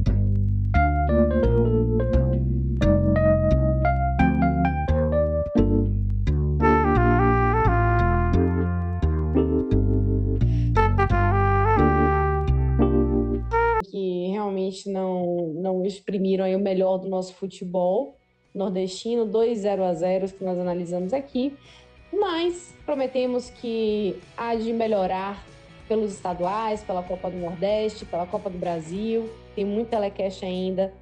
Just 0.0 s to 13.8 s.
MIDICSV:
0, 0, Header, 1, 5, 480
1, 0, Start_track
1, 0, Key_signature, -2, "minor"
1, 0, Tempo, 689655
1, 38, Time_signature, 4, 2, 24, 8
1, 9608, End_track
2, 0, Start_track
2, 0, Title_t, "Muted trumpet"
2, 0, Program_c, 0, 59
2, 4612, Note_on_c, 0, 69, 105
2, 4763, Note_on_c, 0, 67, 90
2, 4773, Note_off_c, 0, 69, 0
2, 4852, Note_on_c, 0, 65, 89
2, 4863, Note_off_c, 0, 67, 0
2, 5006, Note_on_c, 0, 67, 88
2, 5016, Note_off_c, 0, 65, 0
2, 5245, Note_on_c, 0, 69, 84
2, 5256, Note_off_c, 0, 67, 0
2, 5345, Note_on_c, 0, 65, 83
2, 5356, Note_off_c, 0, 69, 0
2, 5811, Note_off_c, 0, 65, 0
2, 7492, Note_on_c, 0, 69, 104
2, 7558, Note_off_c, 0, 69, 0
2, 7644, Note_on_c, 0, 67, 102
2, 7680, Note_off_c, 0, 67, 0
2, 7732, Note_on_c, 0, 65, 87
2, 7876, Note_on_c, 0, 67, 89
2, 7887, Note_off_c, 0, 65, 0
2, 8109, Note_on_c, 0, 69, 94
2, 8120, Note_off_c, 0, 67, 0
2, 8191, Note_on_c, 0, 67, 87
2, 8201, Note_off_c, 0, 69, 0
2, 8674, Note_off_c, 0, 67, 0
2, 9411, Note_on_c, 0, 70, 86
2, 9561, Note_on_c, 0, 69, 88
2, 9571, Note_off_c, 0, 70, 0
2, 9608, Note_off_c, 0, 69, 0
2, 9608, End_track
3, 0, Start_track
3, 0, Title_t, "Tine electric piano"
3, 0, Program_c, 1, 4
3, 517, Note_on_c, 1, 77, 114
3, 740, Note_off_c, 1, 77, 0
3, 755, Note_on_c, 1, 57, 59
3, 759, Note_on_c, 1, 74, 91
3, 760, Note_on_c, 1, 58, 52
3, 763, Note_on_c, 1, 65, 55
3, 910, Note_on_c, 1, 72, 94
3, 917, Note_off_c, 1, 74, 0
3, 990, Note_off_c, 1, 72, 0
3, 995, Note_on_c, 1, 70, 91
3, 1150, Note_on_c, 1, 69, 77
3, 1155, Note_off_c, 1, 70, 0
3, 1391, Note_on_c, 1, 72, 82
3, 1398, Note_off_c, 1, 69, 0
3, 1614, Note_off_c, 1, 72, 0
3, 1928, Note_off_c, 1, 57, 0
3, 1931, Note_off_c, 1, 58, 0
3, 1933, Note_off_c, 1, 65, 0
3, 1955, Note_on_c, 1, 55, 50
3, 1956, Note_on_c, 1, 74, 81
3, 1959, Note_on_c, 1, 57, 54
3, 1961, Note_on_c, 1, 63, 60
3, 2199, Note_on_c, 1, 75, 98
3, 2204, Note_off_c, 1, 74, 0
3, 2648, Note_off_c, 1, 55, 0
3, 2650, Note_off_c, 1, 57, 0
3, 2651, Note_off_c, 1, 63, 0
3, 2678, Note_on_c, 1, 77, 96
3, 2692, Note_off_c, 1, 75, 0
3, 2913, Note_on_c, 1, 53, 57
3, 2918, Note_on_c, 1, 79, 117
3, 2920, Note_on_c, 1, 57, 49
3, 2920, Note_on_c, 1, 60, 60
3, 2925, Note_off_c, 1, 77, 0
3, 3066, Note_off_c, 1, 79, 0
3, 3077, Note_on_c, 1, 77, 90
3, 3235, Note_on_c, 1, 79, 103
3, 3242, Note_off_c, 1, 77, 0
3, 3260, Note_off_c, 1, 53, 0
3, 3264, Note_off_c, 1, 57, 0
3, 3264, Note_off_c, 1, 60, 0
3, 3396, Note_on_c, 1, 72, 83
3, 3401, Note_off_c, 1, 79, 0
3, 3561, Note_off_c, 1, 72, 0
3, 3566, Note_on_c, 1, 74, 79
3, 3859, Note_off_c, 1, 74, 0
3, 3866, Note_on_c, 1, 58, 66
3, 3873, Note_on_c, 1, 62, 64
3, 3880, Note_on_c, 1, 65, 63
3, 3888, Note_on_c, 1, 69, 78
3, 4060, Note_off_c, 1, 58, 0
3, 4064, Note_off_c, 1, 62, 0
3, 4067, Note_off_c, 1, 65, 0
3, 4071, Note_off_c, 1, 69, 0
3, 4593, Note_on_c, 1, 58, 76
3, 4598, Note_on_c, 1, 62, 69
3, 4603, Note_on_c, 1, 65, 62
3, 4612, Note_on_c, 1, 67, 76
3, 5281, Note_off_c, 1, 58, 0
3, 5284, Note_off_c, 1, 62, 0
3, 5286, Note_off_c, 1, 65, 0
3, 5290, Note_off_c, 1, 67, 0
3, 5790, Note_on_c, 1, 60, 61
3, 5797, Note_on_c, 1, 63, 49
3, 5803, Note_on_c, 1, 67, 53
3, 5813, Note_on_c, 1, 69, 57
3, 5982, Note_off_c, 1, 60, 0
3, 5986, Note_off_c, 1, 63, 0
3, 5989, Note_off_c, 1, 67, 0
3, 5994, Note_off_c, 1, 69, 0
3, 6506, Note_on_c, 1, 60, 81
3, 6514, Note_on_c, 1, 63, 66
3, 6520, Note_on_c, 1, 67, 73
3, 6529, Note_on_c, 1, 69, 81
3, 7198, Note_off_c, 1, 60, 0
3, 7202, Note_off_c, 1, 63, 0
3, 7204, Note_off_c, 1, 67, 0
3, 7209, Note_off_c, 1, 69, 0
3, 8185, Note_on_c, 1, 58, 67
3, 8192, Note_on_c, 1, 62, 70
3, 8200, Note_on_c, 1, 65, 63
3, 8206, Note_on_c, 1, 69, 75
3, 8380, Note_off_c, 1, 58, 0
3, 8383, Note_off_c, 1, 62, 0
3, 8387, Note_off_c, 1, 65, 0
3, 8390, Note_off_c, 1, 69, 0
3, 8902, Note_on_c, 1, 58, 80
3, 8909, Note_on_c, 1, 62, 77
3, 8917, Note_on_c, 1, 65, 79
3, 8923, Note_on_c, 1, 67, 99
3, 9273, Note_off_c, 1, 58, 0
3, 9277, Note_off_c, 1, 62, 0
3, 9280, Note_off_c, 1, 65, 0
3, 9283, Note_off_c, 1, 67, 0
3, 9608, End_track
4, 0, Start_track
4, 0, Title_t, "Fretless electric bass"
4, 0, Program_c, 2, 35
4, 41, Note_on_c, 2, 31, 105
4, 495, Note_off_c, 2, 31, 0
4, 521, Note_on_c, 2, 38, 97
4, 975, Note_off_c, 2, 38, 0
4, 998, Note_on_c, 2, 34, 88
4, 1454, Note_off_c, 2, 34, 0
4, 1484, Note_on_c, 2, 36, 93
4, 1937, Note_off_c, 2, 36, 0
4, 1962, Note_on_c, 2, 29, 125
4, 2416, Note_off_c, 2, 29, 0
4, 2440, Note_on_c, 2, 36, 98
4, 2895, Note_off_c, 2, 36, 0
4, 2919, Note_on_c, 2, 38, 104
4, 3374, Note_off_c, 2, 38, 0
4, 3399, Note_on_c, 2, 39, 92
4, 3773, Note_off_c, 2, 39, 0
4, 3880, Note_on_c, 2, 31, 100
4, 4335, Note_off_c, 2, 31, 0
4, 4362, Note_on_c, 2, 38, 95
4, 4816, Note_off_c, 2, 38, 0
4, 4838, Note_on_c, 2, 34, 86
4, 5294, Note_off_c, 2, 34, 0
4, 5321, Note_on_c, 2, 33, 82
4, 5547, Note_off_c, 2, 33, 0
4, 5559, Note_on_c, 2, 28, 94
4, 5786, Note_off_c, 2, 28, 0
4, 5799, Note_on_c, 2, 41, 99
4, 6254, Note_off_c, 2, 41, 0
4, 6280, Note_on_c, 2, 39, 94
4, 6653, Note_off_c, 2, 39, 0
4, 6759, Note_on_c, 2, 31, 85
4, 7214, Note_off_c, 2, 31, 0
4, 7244, Note_on_c, 2, 34, 81
4, 7469, Note_off_c, 2, 34, 0
4, 7483, Note_on_c, 2, 30, 95
4, 7708, Note_off_c, 2, 30, 0
4, 7722, Note_on_c, 2, 31, 101
4, 8176, Note_off_c, 2, 31, 0
4, 8202, Note_on_c, 2, 38, 81
4, 8656, Note_off_c, 2, 38, 0
4, 8682, Note_on_c, 2, 36, 91
4, 9160, Note_off_c, 2, 36, 0
4, 9160, Note_on_c, 2, 34, 84
4, 9608, Note_off_c, 2, 34, 0
4, 9608, End_track
5, 0, Start_track
5, 0, Title_t, "Muted fretless electric bass strokes"
5, 3797, Note_on_c, 9, 29, 48
5, 3867, Note_off_c, 9, 29, 0
5, 6675, Note_on_c, 9, 29, 45
5, 6744, Note_off_c, 9, 29, 0
5, 9608, End_track
0, 0, End_of_file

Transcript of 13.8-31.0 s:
que realmente não, não exprimiram o melhor do nosso futebol nordestino, dois 0 a 0 que nós analisamos aqui, mas prometemos que há de melhorar pelos estaduais, pela Copa do Nordeste, pela Copa do Brasil. Tem muito telecast ainda,